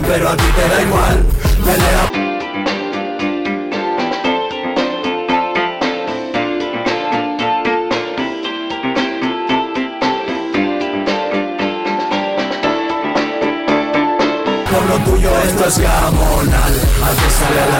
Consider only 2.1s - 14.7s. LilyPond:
<<
  \new Staff \with { instrumentName = "Upright piano" } { \time 4/4 \key c \mixolydian \tempo 4 = 114 r1 | r1 | r1 | r1 |
r1 | <e' a' d''>8 <e' a' d''>8 <e' a' d''>8 <e' a' d''>8 <e' a' d''>8 <e' a' d''>8 <e' a' d''>8 <e' a' d''>8 | }
  \new Staff \with { instrumentName = "Clean electric guitar" } { \time 4/4 \key c \mixolydian <d' f'>8 <e' g'>8 <d' g'>8 <d' f'>8 <d' f'>4 <f' a'>8 <e' g'>8 | <a' c''>8 <g' bes'>8 <a' c''>8 <f' a'>8 <f' a'>8 <e' g'>8 <f' a'>8 <c' e'>8 | <d' f'>8 <e' g'>8 <f' a'>8 <d' f'>8 <f' a'>4 <f' bes'>8 <e' g'>8 | <g' c''>8 <g' bes'>8 <g' c''>8 <f' a'>8 <e' a'>8 <e' g'>8 <e' a'>8 <c' e'>8 |
<d' f'>8 <e' g'>8 <f' a'>8 <d' f'>8 <f' a'>4 <g' bes'>8 <e' g'>8 | <e' a'>8. <e' g'>16 <e' g'>8 <e' g'>4 <f' a'>8 <a' c''>8 <g' bes'>8 | }
  \new Staff \with { instrumentName = "Twelve-string acoustic guitar" } { \time 4/4 \key c \mixolydian <g, d f bes d' g'>8 <f bes d' g'>8 <g, d f bes d' g'>8 <f bes d' g'>8 <f bes d' g'>8 <f bes d' g'>8 <g, d f bes d' g'>8 <f bes d' g'>8 | <f c' d' a'>8 <c' d' a'>8 <f c' d' a'>8 <c' d' a'>8 <f c' d' a'>8 <c' d' a'>8 <f c' d' a'>8 <c' d' a'>8 | <bes, d f bes d' a'>8 <f bes d' a'>8 <bes, d f bes d' a'>8 <f bes d' a'>8 <f bes d' a'>8 <f bes d' a'>8 <bes, d f bes d' a'>8 <bes e' g'>8 | <c g bes e' g'>8 <bes e' g'>8 <c g bes e' g'>8 <bes e' g'>8 <g bes e' g'>8 <bes e' g'>8 <c g bes e' g'>8 <bes e' g'>8 |
<g, d f bes d' g'>8 <f bes d' g'>8 <g, d f bes d' g'>8 <f bes d' g'>8 <f bes d' g'>8 <f bes d' g'>8 <g, d f bes d' g'>8 <f bes d' g'>8 | <d a d' e' a'>8 <d' e' a'>8 <a d' e' a'>8 <d' e' a'>8 <d a d' e' a'>8 <d' e' a'>8 <a d' e' a'>8 <d' e' a'>8 | }
  \new Staff \with { instrumentName = "Cello" } { \clef bass \time 4/4 \key c \mixolydian g,8 r16 g,16 g,8 g,8 g,8 g8 g,8 e,8 | f,8 r16 f,16 f,8 f,8 f,8 f8 f,8 a,8 | bes,8 r16 bes,16 bes,8 bes,8 bes,8 bes8 bes,8 c8~ | c8 r16 c16 c8 c8 c8 c'8 c8 f,8 |
g,8 r16 g,16 g,8 g,8 g,8 g8 g,8 c,8 | d,8 r16 d,16 d,8 d,8 d,8 d8 d,8 c,8 | }
  \new DrumStaff \with { instrumentName = "Drums" } \drummode { \time 4/4 <hh bd>8 <hh bd>8 <hh sn>8 hh8 <hh bd>8 <hh bd>8 sn8 sn16 sn16 | <hh bd>8 <hh bd>8 <hh sn>8 hh8 <hh bd>8 <hh bd>8 <hh sn>8 <hho bd>8 | <hh bd>8 <hh bd>8 <hh sn>8 hh8 <hh bd>8 <hh bd>8 <hh sn>8 <hho bd>8 | hh8 <hh bd>8 <hh sn>8 hh8 <hh bd>8 <hh bd>8 <hh sn>8 <hho bd>8 |
<hh bd>8 <hh bd>8 <hh sn>8 hh8 <bd sn>8 sn16 sn16 sn8 sn16 sn16 | <cymc bd>8 <hh bd>8 <hh sn>8 hh8 <hh bd>8 <hh bd>8 <hh sn>8 <hho bd>8 | }
>>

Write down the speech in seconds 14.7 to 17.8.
por lo tuyo, esto es gamonal. Al que sale a